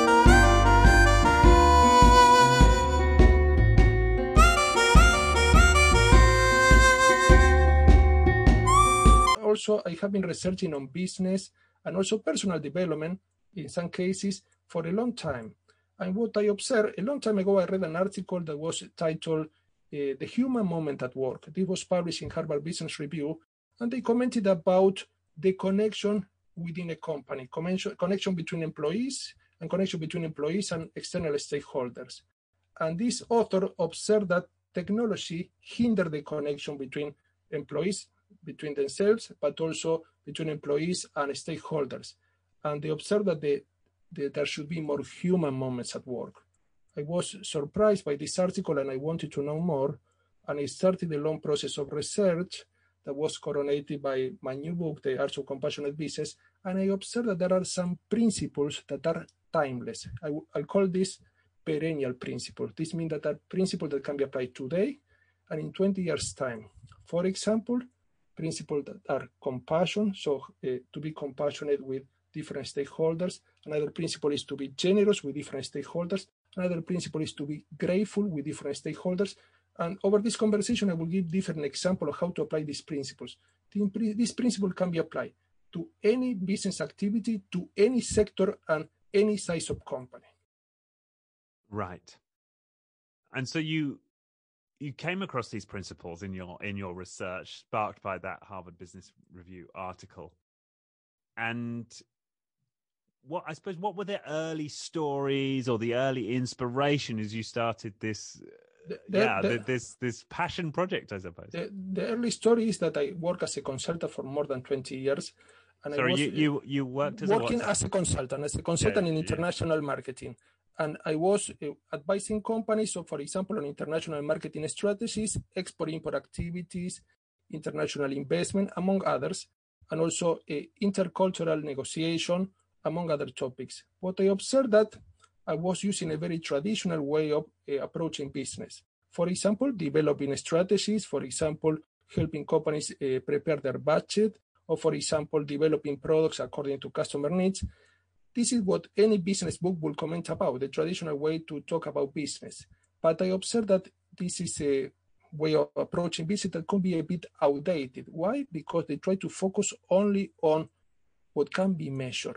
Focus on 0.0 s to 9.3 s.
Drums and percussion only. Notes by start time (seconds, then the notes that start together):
0.26 kick
0.85 kick
1.44 kick
2.02 kick
2.61 kick
3.19 kick
3.78 kick
4.36 kick
4.95 kick
5.54 kick
6.12 kick
6.71 kick
7.29 kick
7.88 kick
8.47 kick
9.06 kick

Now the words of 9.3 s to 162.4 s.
also, I have been researching on business and also personal development in some cases for a long time. And what I observed a long time ago, I read an article that was titled uh, The Human Moment at Work. This was published in Harvard Business Review, and they commented about the connection within a company, connection, connection between employees and connection between employees and external stakeholders. And this author observed that technology hindered the connection between employees between themselves, but also between employees and stakeholders. And they observed that the, there should be more human moments at work. I was surprised by this article and I wanted to know more. And I started a long process of research that was coronated by my new book, The Art of Compassionate Business. And I observed that there are some principles that are timeless. I, I call this perennial principle. This means that are principles that can be applied today and in 20 years' time. For example, principles that are compassion, so uh, to be compassionate with different stakeholders. Another principle is to be generous with different stakeholders. Another principle is to be grateful with different stakeholders. And over this conversation, I will give different examples of how to apply these principles. This principle can be applied to any business activity, to any sector, and any size of company. Right. And so you you came across these principles in your in your research sparked by that Harvard Business Review article. And what I suppose what were the early stories or the early inspiration as you started this the, yeah the, this this passion project I suppose. The, the early story is that I work as a consultant for more than 20 years and Sorry, I was you, you you worked as working a as a consultant as a consultant yeah, in international yeah. marketing and I was uh, advising companies, so for example, on international marketing strategies, export-import activities, international investment, among others, and also uh, intercultural negotiation, among other topics. What I observed that I was using a very traditional way of uh, approaching business. For example, developing strategies, for example, helping companies prepare their budget, or for example, developing products according to customer needs. This is what any business book will comment about, the traditional way to talk about business. But I observe that this is a way of approaching business that can be a bit outdated. Why? Because they try to focus only on what can be measured,